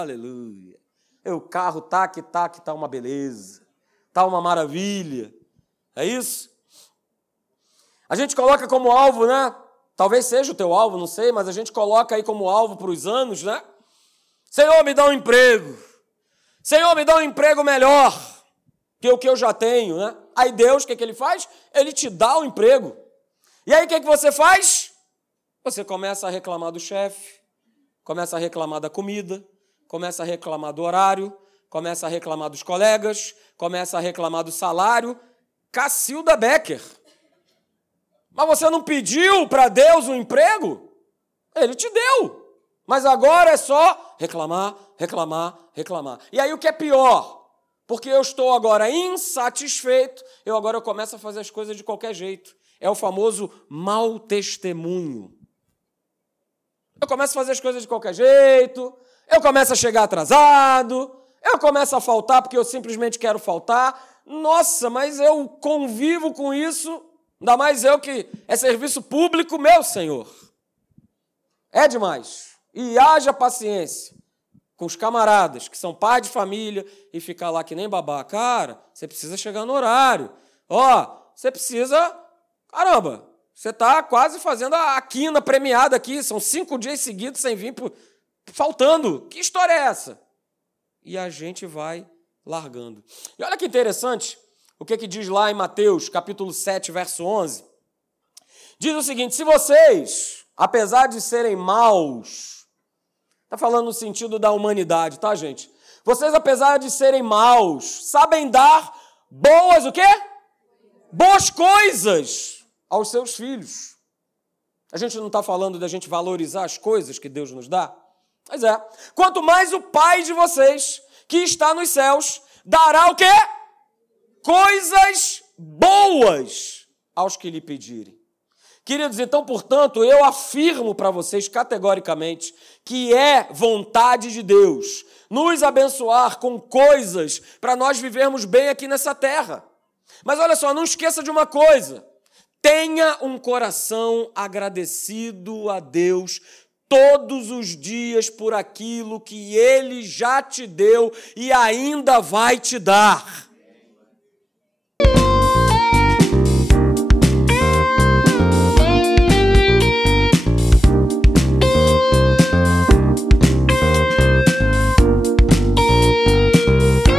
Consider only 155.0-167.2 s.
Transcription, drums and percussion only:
155.05 kick medium
155.16 snare loud
155.16 closed hi-hat medium
155.42 open hi-hat medium
155.68 closed hi-hat medium
155.94 snare soft
155.94 closed hi-hat medium
156.09 snare soft
156.20 snare loud
156.20 closed hi-hat medium
156.45 open hi-hat medium
156.70 kick loud
156.70 closed hi-hat medium
156.97 closed hi-hat medium
157.10 kick medium
157.22 snare loud
157.22 closed hi-hat medium
157.48 open hi-hat medium
157.73 closed hi-hat medium
158.00 closed hi-hat medium
158.26 snare loud
158.26 closed hi-hat medium
158.52 open hi-hat medium
158.77 kick loud
158.77 closed hi-hat medium
159.04 closed hi-hat medium
159.17 kick medium
159.29 snare loud
159.29 closed hi-hat medium
159.55 kick medium
159.55 closed hi-hat medium
159.80 closed hi-hat medium
160.06 closed hi-hat medium
160.32 snare loud
160.32 closed hi-hat medium
160.58 open hi-hat medium
160.72 kick medium
160.84 kick loud
160.84 closed hi-hat medium
161.10 closed hi-hat medium
161.24 kick medium
161.36 snare loud
161.36 closed hi-hat medium
161.61 open hi-hat medium
161.87 closed hi-hat medium
162.14 closed hi-hat medium
162.39 snare loud
162.39 closed hi-hat medium
162.65 open hi-hat medium
162.91 kick loud
162.91 closed hi-hat medium
163.17 closed hi-hat medium
163.31 kick medium
163.43 snare loud
163.43 closed hi-hat medium
163.69 open hi-hat medium
163.94 closed hi-hat medium
164.10 snare soft
164.21 closed hi-hat medium
164.46 snare loud
164.46 closed hi-hat medium
164.73 open hi-hat medium
164.98 kick loud
164.98 closed hi-hat medium
165.25 closed hi-hat medium
165.39 kick medium
165.51 snare loud
165.51 closed hi-hat medium
165.77 open hi-hat medium
166.02 closed hi-hat medium
166.28 closed hi-hat medium
166.54 snare loud
166.54 closed hi-hat medium
166.80 open hi-hat medium
167.05 kick loud
167.05 closed hi-hat medium

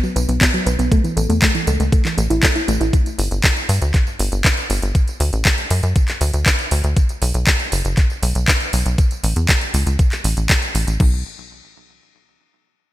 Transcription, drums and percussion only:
0.04 tambourine soft
0.16 closed hi-hat medium
0.16 tambourine medium
0.29 closed hi-hat medium
0.29 tambourine soft
0.41 kick loud
0.41 clap loud
0.41 closed hi-hat medium
0.41 tambourine soft
0.54 closed hi-hat soft
0.54 tambourine soft
0.67 closed hi-hat medium
0.67 tambourine medium
0.79 closed hi-hat medium
0.79 tambourine soft
0.92 kick loud
0.92 closed hi-hat medium
0.92 tambourine soft
1.04 closed hi-hat soft
1.04 tambourine soft
1.17 closed hi-hat medium
1.17 tambourine medium
1.30 closed hi-hat soft
1.30 tambourine soft
1.42 kick loud
1.42 clap loud
1.42 closed hi-hat medium
1.42 tambourine soft
1.55 closed hi-hat soft
1.55 tambourine soft
1.67 closed hi-hat medium
1.67 tambourine medium
1.80 closed hi-hat medium
1.80 tambourine soft
1.92 kick loud
1.92 closed hi-hat medium
1.92 tambourine soft
2.05 clap soft
2.05 closed hi-hat soft
2.05 tambourine soft
2.18 closed hi-hat medium
2.18 tambourine medium
2.30 closed hi-hat medium
2.30 tambourine soft
2.43 kick loud
2.43 clap loud
2.43 closed hi-hat medium
2.43 tambourine soft
2.56 closed hi-hat soft
2.56 tambourine soft
2.68 closed hi-hat medium
2.68 tambourine medium
2.81 closed hi-hat soft
2.81 tambourine soft
2.93 kick loud
2.93 closed hi-hat medium
2.93 tambourine soft
3.06 closed hi-hat soft
3.06 tambourine soft
3.19 open hi-hat loud
3.19 tambourine medium
3.31 closed hi-hat soft
3.31 tambourine soft
3.44 kick loud
3.44 clap loud
3.44 closed hi-hat medium
3.44 tambourine soft
3.56 closed hi-hat soft
3.56 tambourine soft
3.69 open hi-hat loud
3.69 tambourine medium
3.82 closed hi-hat medium
3.82 tambourine soft
3.94 kick loud
3.94 clap soft
3.94 closed hi-hat medium
3.94 tambourine soft
4.07 tambourine soft
4.19 open hi-hat loud
4.19 tambourine medium
4.32 closed hi-hat soft
4.32 tambourine soft
4.45 kick loud
4.45 clap loud
4.45 closed hi-hat medium
4.45 tambourine soft
4.57 closed hi-hat soft
4.57 tambourine soft
4.70 open hi-hat loud
4.70 tambourine medium
4.82 closed hi-hat soft
4.82 tambourine soft
4.95 kick loud
4.95 closed hi-hat medium
4.95 tambourine soft
5.08 closed hi-hat soft
5.08 tambourine soft
5.20 open hi-hat loud
5.20 tambourine medium
5.33 closed hi-hat soft
5.33 tambourine soft
5.45 kick loud
5.45 clap loud
5.45 closed hi-hat medium
5.45 tambourine soft
5.58 closed hi-hat soft
5.58 tambourine soft
5.70 open hi-hat loud
5.70 tambourine medium
5.83 closed hi-hat soft
5.83 tambourine soft
5.96 kick loud
5.96 closed hi-hat medium
5.96 tambourine soft
6.08 clap soft
6.08 closed hi-hat soft
6.08 tambourine soft
6.21 open hi-hat loud
6.21 tambourine medium
6.33 closed hi-hat medium
6.33 tambourine soft
6.46 kick loud
6.46 clap loud
6.46 closed hi-hat medium
6.46 tambourine soft
6.59 closed hi-hat soft
6.59 tambourine soft
6.71 open hi-hat loud
6.71 tambourine medium
6.84 closed hi-hat soft
6.84 tambourine soft
6.97 kick loud
6.97 closed hi-hat medium
6.97 tambourine soft
7.09 closed hi-hat soft
7.09 tambourine soft
7.22 open hi-hat loud
7.22 tambourine medium
7.34 closed hi-hat soft
7.34 tambourine soft
7.47 kick loud
7.47 clap loud
7.47 closed hi-hat medium
7.47 tambourine soft
7.59 closed hi-hat soft
7.59 tambourine soft
7.72 open hi-hat loud
7.72 tambourine medium
7.85 closed hi-hat medium
7.85 tambourine soft
7.97 kick loud
7.97 clap soft
7.97 closed hi-hat medium
7.97 tambourine soft
8.10 tambourine soft
8.23 open hi-hat loud
8.23 tambourine medium
8.35 closed hi-hat medium
8.35 tambourine soft
8.48 kick loud
8.48 clap loud
8.48 closed hi-hat medium
8.48 tambourine soft
8.60 closed hi-hat soft
8.60 tambourine soft
8.73 open hi-hat loud
8.73 tambourine medium
8.86 closed hi-hat medium
8.86 tambourine soft
8.98 kick loud
8.98 closed hi-hat medium
8.98 tambourine soft
9.11 closed hi-hat soft
9.11 tambourine soft
9.24 open hi-hat loud
9.24 tambourine medium
9.36 closed hi-hat medium
9.36 tambourine soft
9.49 kick loud
9.49 clap loud
9.49 closed hi-hat medium
9.49 tambourine soft
9.61 closed hi-hat soft
9.61 tambourine soft
9.74 open hi-hat loud
9.74 tambourine medium
9.87 closed hi-hat medium
9.87 tambourine soft
9.99 kick loud
9.99 closed hi-hat medium
9.99 tambourine soft
10.12 clap soft
10.12 closed hi-hat soft
10.12 tambourine soft
10.24 open hi-hat loud
10.24 tambourine medium
10.37 closed hi-hat medium
10.37 tambourine soft
10.50 kick loud
10.50 clap loud
10.50 closed hi-hat medium
10.50 tambourine soft
10.62 closed hi-hat soft
10.62 tambourine soft
10.75 open hi-hat loud
10.75 tambourine medium
10.88 closed hi-hat medium
10.88 tambourine soft
11.00 kick loud
11.00 crash medium

